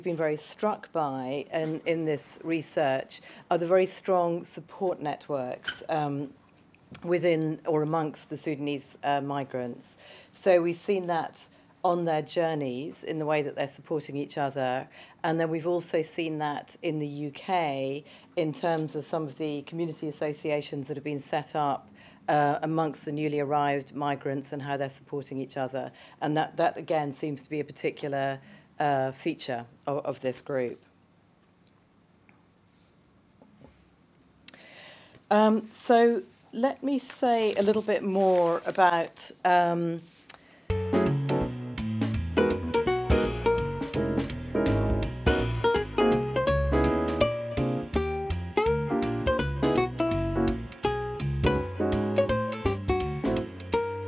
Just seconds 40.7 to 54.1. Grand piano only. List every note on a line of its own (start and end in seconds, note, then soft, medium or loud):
40.93 41.05 F#3 medium
40.93 41.05 A3 medium
40.93 41.05 C#4 medium
40.93 41.05 E4 medium
40.93 41.05 G#4 medium
41.29 41.41 F#3 medium
41.29 41.41 B3 medium
41.29 41.40 C#4 medium
41.29 41.41 D#4 medium
41.29 41.41 A4 medium
42.38 42.49 G#3 medium
42.38 42.49 B3 medium
42.38 42.50 D#4 medium
42.38 42.49 F#4 medium
42.38 42.49 A#4 medium
43.11 43.22 G#3 medium
43.11 43.22 B3 medium
43.11 43.22 D#4 medium
43.11 43.22 F#4 medium
43.11 43.22 A#4 medium
43.95 44.17 G#3 medium
43.95 44.17 C#4 medium
43.95 44.16 D#4 medium
43.95 44.17 E4 medium
43.95 44.17 A#4 medium
44.55 45.01 G#3 medium
44.55 45.01 C#4 medium
44.55 45.01 D#4 medium
44.55 45.01 E4 medium
44.55 45.01 A#4 medium
45.27 45.38 B3 medium
45.27 45.38 C#4 medium
45.27 45.38 D#4 medium
45.27 45.38 F#4 medium
45.27 45.38 A#4 medium
46.00 46.11 A#3 medium
46.00 46.11 C4 medium
46.00 46.11 D#4 medium
46.00 46.11 F#4 medium
46.00 46.11 G#4 medium
46.72 47.18 B3 medium
46.72 47.18 C#4 medium
46.72 47.19 D#4 medium
46.72 47.19 E4 medium
46.72 47.19 G#4 medium
47.57 47.78 A#3 soft
47.57 47.78 C4 soft
47.57 47.78 D4 soft
47.57 47.78 F4 soft
47.57 47.78 G#4 medium
48.90 49.36 A#3 medium
48.90 49.36 D4 medium
48.90 49.36 F4 medium
48.90 49.36 G4 medium
49.63 49.74 B3 medium
49.63 49.74 D#4 medium
49.63 49.74 E4 medium
49.63 49.74 G#4 medium
50.35 50.46 A#3 medium
50.35 50.46 C#4 medium
50.35 50.47 E4 medium
50.35 50.46 F#4 medium
51.44 51.55 G#3 medium
51.44 51.55 C#4 soft
51.44 51.55 D#4 soft
51.44 51.55 F#4 medium
51.80 52.26 G#3 medium
51.80 52.26 C#4 medium
51.80 52.26 D#4 medium
51.80 52.26 F#4 medium
53.25 53.36 A3 medium
53.25 53.36 C4 medium
53.25 53.36 E4 medium
53.25 53.36 F#4 medium